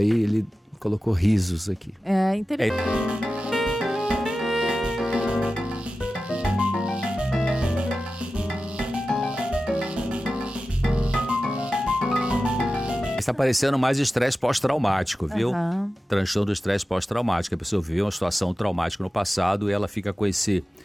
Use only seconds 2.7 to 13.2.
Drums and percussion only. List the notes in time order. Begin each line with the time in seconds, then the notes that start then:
2.78 high conga, high timbale, claves
2.93 high conga, low timbale, short guiro
3.08 high conga, high timbale, short guiro
3.23 high conga, high timbale, long guiro, claves
3.38 high conga, high timbale
3.52 high conga, low timbale, short guiro
3.67 high conga, short guiro
3.81 high conga, low conga, high timbale, long guiro, claves
3.96 high conga
4.10 high conga, high timbale, low timbale, short guiro, claves
4.25 high conga, short guiro
4.39 high conga, high timbale, long guiro
4.55 high conga
4.69 high conga, high timbale, low timbale, short guiro, claves
4.84 short guiro
4.98 high conga, high timbale, long guiro
5.13 high conga, high timbale, claves
5.27 high conga, low timbale, short guiro
5.42 low conga, high timbale, short guiro
5.56 high timbale, long guiro, claves
5.71 high conga, high timbale
5.86 high conga, low timbale, short guiro
6.00 high conga, short guiro
6.15 high conga, low conga, high timbale, long guiro, claves
6.30 high conga, low conga
6.44 high conga, high timbale, low timbale, short guiro, claves
6.59 high conga, short guiro
6.74 high conga, high timbale, long guiro
7.03 high conga, high timbale, low timbale, short guiro, claves
7.18 short guiro
7.33 high conga, high timbale, long guiro
7.47 high conga, high timbale, claves
7.62 high conga, low timbale, short guiro
7.77 high conga, high timbale, short guiro
7.91 high conga, high timbale, long guiro, claves
8.06 high conga, high timbale
8.20 high conga, low timbale, short guiro
8.35 high conga, short guiro
8.50 high conga, low conga, high timbale, long guiro, claves
8.65 high conga
8.79 high conga, high timbale, low timbale, short guiro, claves
8.93 high conga, short guiro
9.08 high conga, high timbale, long guiro
9.37 high conga, high timbale, low timbale, short guiro, claves
9.52 short guiro
9.67 high conga, high timbale, long guiro
9.81 high conga, high timbale, claves
9.96 high conga, low timbale, short guiro
10.11 high conga, high timbale, short guiro
10.26 high conga, high timbale, long guiro, claves
10.41 high conga, high timbale
10.55 high conga, low timbale, short guiro
10.70 high conga, short guiro
10.84 high conga, low conga, high timbale, long guiro, claves
10.99 high conga
11.14 high conga, high timbale, low timbale, short guiro, claves
11.28 high conga, short guiro
11.43 high conga, high timbale, long guiro
11.58 high conga
11.72 high conga, high timbale, low timbale, short guiro, claves
11.87 short guiro
12.01 high timbale, long guiro
12.16 high timbale, claves
12.30 high conga, low timbale, short guiro
12.45 high conga, high timbale, short guiro
12.60 high conga, high timbale, long guiro, claves
12.74 high conga, high timbale
12.88 high conga, low timbale, short guiro
13.03 high conga, short guiro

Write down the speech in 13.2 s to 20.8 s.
está parecendo mais estresse pós-traumático, viu? Aham. Transtorno do estresse pós-traumático. A pessoa viveu uma situação traumática no passado e ela fica com esse